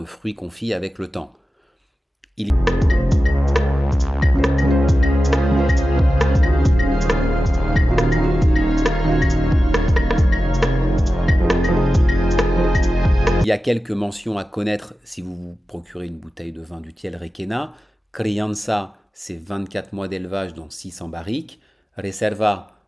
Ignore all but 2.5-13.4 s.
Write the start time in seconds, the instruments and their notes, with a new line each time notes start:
Already playing: detuned saw bass F1, felt piano F3 C4 D#4 G#4
2.67 cross-stick, shaker
2.81 kick, shaker
2.86 felt piano C#3 C#4
2.90 felt piano F4 C5, claves
3.11 detuned saw bass C#2, ambient pad C#4, kick, shaker
3.25 claves
3.34 ambient pad G#4
3.48 shaker
3.56 cross-stick, shaker
3.68 ambient pad C5 F5
3.92 kick, shaker
4.00 shaker
4.22 kick, claves
4.34 felt piano C#3 C#4 F4
4.38 felt piano C5
4.44 cross-stick, shaker
4.58 claves, shaker
4.63 felt piano C#3 C#4
4.68 felt piano F4 C5
4.89 kick, shaker
5.03 claves
5.25 shaker
5.33 cross-stick, shaker
5.51 felt piano C#3 C#4
5.56 felt piano F4 C5
5.69 kick, claves, shaker
5.77 shaker
5.99 kick
6.21 cross-stick, shaker
6.35 kick, shaker
6.39 felt piano D#3 C#4, claves
6.44 felt piano F4 F#4
6.65 detuned saw bass D#1, ambient pad D#4, kick, shaker
6.79 claves
6.83 ambient pad C#5
7.01 shaker
7.10 cross-stick, shaker
7.46 kick, shaker
7.54 shaker
7.76 kick, claves
7.87 felt piano D#3 C#4 F4
7.91 felt piano F#4
7.98 cross-stick, shaker
8.12 claves, shaker
8.16 felt piano D#3 C#4
8.21 felt piano F4 F#4
8.42 kick, shaker
8.56 claves
8.78 shaker
8.86 cross-stick, shaker
9.04 felt piano D#3 C#4
9.09 felt piano F4 F#4
9.22 kick, claves, shaker
9.30 shaker
9.52 kick
9.74 cross-stick, shaker
9.88 kick, shaker
9.96 cross-stick, claves
10.11 cross-stick
10.17 detuned saw bass F1, ambient pad F4, kick, shaker
10.28 ambient pad C5, claves
10.42 ambient pad G#5
10.54 shaker
10.62 ambient pad D#5, cross-stick, shaker
10.98 kick, shaker
11.06 shaker
11.28 kick, claves
11.40 felt piano F3 C4 D#4 G#4
11.50 cross-stick, shaker
11.64 claves, shaker
11.69 felt piano F3 C4
11.74 felt piano D#4 G#4
11.94 kick, shaker
12.09 claves
12.31 shaker
12.39 cross-stick, shaker
12.56 felt piano F3 C4
12.61 felt piano D#4 G#4
12.75 kick, claves, shaker
12.83 shaker
13.05 kick
13.27 cross-stick, shaker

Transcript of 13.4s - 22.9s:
y a quelques mentions à connaître si vous vous procurez une bouteille de vin du Tiel Requena. Crianza, c'est 24 mois d'élevage dont 6 en barrique. Reserva,